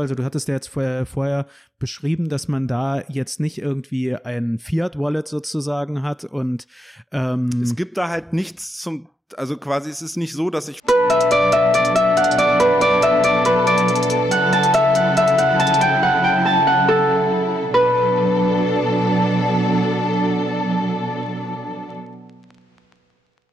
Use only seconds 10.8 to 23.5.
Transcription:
10.88 B2 F#3 D4 A4 B4, closed hi-hat
11.10 E5, closed hi-hat
11.21 closed hi-hat
11.31 D5, closed hi-hat
11.52 E5, closed hi-hat
11.74 D5, closed hi-hat
11.85 closed hi-hat
11.95 E5, closed hi-hat
12.17 F#5, closed hi-hat
12.24 closed hi-hat
12.31 closed hi-hat
12.38 D5, closed hi-hat
12.60 B4, closed hi-hat
12.81 D5, closed hi-hat
13.02 E5, closed hi-hat
13.24 D5, closed hi-hat
13.45 B4, closed hi-hat
13.67 D5, closed hi-hat
13.78 closed hi-hat
13.88 closed hi-hat
13.96 closed hi-hat
14.03 closed hi-hat
14.10 closed hi-hat
14.31 C#3 E4 F#5, closed hi-hat
14.53 A5, closed hi-hat
14.63 closed hi-hat
14.74 E5, closed hi-hat
14.95 F#5, closed hi-hat
15.17 E5, closed hi-hat
15.28 closed hi-hat
15.38 F#5, closed hi-hat
15.60 A5, closed hi-hat
15.67 closed hi-hat
15.74 closed hi-hat
15.81 G5, closed hi-hat
16.03 F#5
16.24 G5
16.45 A5
16.67 F#5
16.88 A4
17.74 B2 F#3 D4 A4 B4

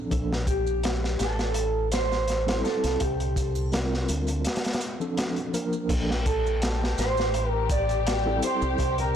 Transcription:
0.10 A#1 F3 A#3 D4 A4, kick, closed hi-hat, maracas
0.33 snare
0.47 G4, kick, closed hi-hat, maracas
0.67 maracas
0.83 snare, closed hi-hat, maracas
1.04 snare
1.19 A1 A4, snare, closed hi-hat, maracas
1.39 snare, maracas
1.54 closed hi-hat, maracas
1.92 C5, snare, closed hi-hat, maracas
2.12 snare, maracas
2.28 snare, closed hi-hat, maracas
2.46 G3 C4 E4 A4, snare, closed hi-hat
2.64 A4, snare, maracas
2.84 C2, snare, closed hi-hat, maracas
3.00 C2 G4, kick, closed hi-hat, maracas
3.20 closed hi-hat
3.36 kick, closed hi-hat, maracas
3.55 triangle, maracas
3.72 G3 C4 F4 A#4, snare, closed hi-hat, maracas
3.94 snare
4.09 D2, closed hi-hat, maracas
4.27 closed hi-hat, maracas
4.45 snare, closed hi-hat, maracas
4.56 snare, closed hi-hat
4.64 snare, closed hi-hat
4.73 snare, closed hi-hat
4.81 closed hi-hat, maracas
5.00 F3 C4 D4 A4, maracas
5.17 snare, closed hi-hat, maracas
5.36 closed hi-hat
5.53 F3 A#3 D4 A#4, closed hi-hat, maracas
5.73 maracas
5.89 A#1 F3 A#3 D4 G4 A4, kick, closed hi-hat, crash, maracas
6.11 snare
6.26 A4, kick, closed hi-hat, maracas
6.46 maracas
6.62 snare, closed hi-hat, maracas
6.84 snare
6.98 A1 C5, snare, closed hi-hat, maracas
7.17 snare, maracas
7.34 closed hi-hat, maracas
7.49 A#4
7.70 D5, kick, closed hi-hat, maracas
7.89 closed hi-hat, maracas
8.07 snare, closed hi-hat, maracas
8.26 G3 C4 E4 A4
8.42 C5, closed hi-hat, maracas
8.62 C2, maracas
8.78 C2, kick, closed hi-hat, maracas
8.98 A#4, closed hi-hat

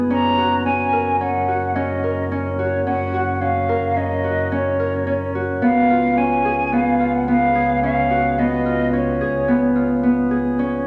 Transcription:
Already playing: B3 D#4 G#4
0.10 F#1 C#4 A#5
0.38 F#4
0.65 C#4 G#5
0.93 A#4
1.20 C#4 F#5
1.48 F#4
1.74 C#4 D#5
2.04 A#4
2.32 C#4
2.57 F#4 C#5
2.85 C#4 F#5
3.14 F#4
3.33 F#5
3.40 C#4 F5
3.69 A#4
3.96 C#4 D#5
4.24 F#4
4.51 C#4 C#5
4.80 A#4
5.07 C#4
5.35 F#4
5.61 C#2 B3 F5
5.90 F4
6.17 C#4 G#5
6.45 G#4
6.72 B3 F5
7.00 F4
7.15 F#5
7.28 B3 F5
7.55 G#4
7.83 C#4 F5
8.10 F#4
8.38 B3 D#5
8.66 F4
8.93 C#4 C#5
9.21 G#4
9.48 B3
9.76 F4
10.03 B3
10.31 G#4
10.59 C#4

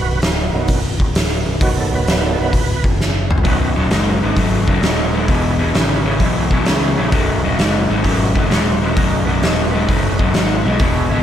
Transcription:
Already playing: B0 F#4 B4
0.22 D1, snare, open hi-hat
0.53 B0 D#3 F#3 B3
0.68 kick, open hi-hat
1.00 D1, kick
1.15 snare, open hi-hat
1.46 B0
1.61 B0 D#3 F#3 B3 F#4, kick, open hi-hat
1.78 A4
1.92 D1 B4
2.07 snare, open hi-hat
2.25 A4
2.39 B0 D#3 F#3 B3 B4
2.53 D1, kick, open hi-hat
2.84 F#1, kick
3.01 snare
3.31 mid tom
3.38 floor tom
3.43 B0 B1 F#2 D#4 F#4 B4, kick, open hi-hat
3.76 D#1 B1 F#2 D#4 F#4 C#5
3.90 F#1 B1 G#2 D#4 F#4 A#4, snare, open hi-hat
4.20 G#1 B1 G#2 D#4 F#4 B4
4.35 G#1 B1 F#2 D#4 F#4 B4, kick, open hi-hat
4.67 F#1 B1 F#2 D#4 F#4 B4, kick
4.82 D#1 B1 G#2 D#4 F#4 C#5, snare, open hi-hat
5.11 B1 G#2 D#4 F#4 B4
5.27 E1 E2 B2 E4 G#4 B4, kick, open hi-hat
5.59 E2 B2 E4 G#4 B4
5.73 G#1 E2 C#3 E4 G#4 B4, snare, open hi-hat
6.03 E2 C#3 E4 G#4 B4
6.18 B1 E2 B2 E4 G#4 B4, kick, open hi-hat
6.50 E2 B2 E4 G#4 B4, kick
6.63 E2 C#3 E4 G#4 B4, snare, open hi-hat
6.67 C#2
6.96 A#1 E2 C#3 E4 G#4 B4
7.09 B0 B1 F#2 D#4 F#4 B4, kick, open hi-hat
7.40 D#1 B1 D#4 F#4 B4
7.44 F#2
7.56 F#1 B1 G#2 D#4 F#4 B4, snare, open hi-hat
7.88 G#1 B1 G#2 D#4 F#4 B4
8.01 G#1 B1 F#2 D#4 F#4 B4, kick, open hi-hat
8.33 F#1 B1 F#2 D#4 F#4 B4, kick
8.50 D#1 B1 G#2 D#4 F#4 B4, snare, open hi-hat
8.81 B1 G#2 D#4 F#4 B4
8.95 B0 B1 F#2 D#4 F#4 A#4, kick, open hi-hat
9.25 B1 F#2 D#4 F#4 B4
9.40 B1 G#2 D#4 F#4 G#4, snare, open hi-hat
9.44 D#1
9.71 B1 G#2 D#4 F#4 B4
9.86 F#1 B1 F#2 D#4 F#4 B4, kick, open hi-hat
10.17 B1 F#2 D#4 F#4 B4 D#5, kick
10.31 B1 G#2 D#4 F#4 B4 F#5, snare, open hi-hat
10.35 G#1
10.63 B1 G#2 D#4 F#4 B4 G#5
10.79 E1 E2 B2 E4 G#4 B4, kick, open hi-hat
11.10 G#1 E2 B2 E4 G#4 B4

